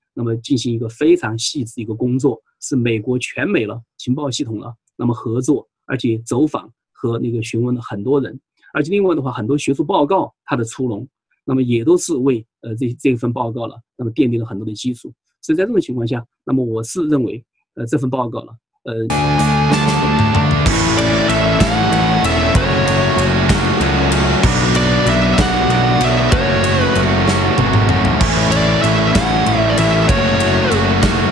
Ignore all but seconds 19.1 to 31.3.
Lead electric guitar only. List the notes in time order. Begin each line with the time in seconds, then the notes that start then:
Already playing: G#5
19.74 A5
20.98 D5
21.29 E5
21.60 F#5
22.25 E5
22.57 C#5
24.76 D5
25.09 E5
25.41 F#5
26.04 E5
26.33 C#5
26.83 B4
28.51 D5
28.82 E5
29.15 F#5
29.59 E5
29.69 D5
29.79 E5
30.09 C#5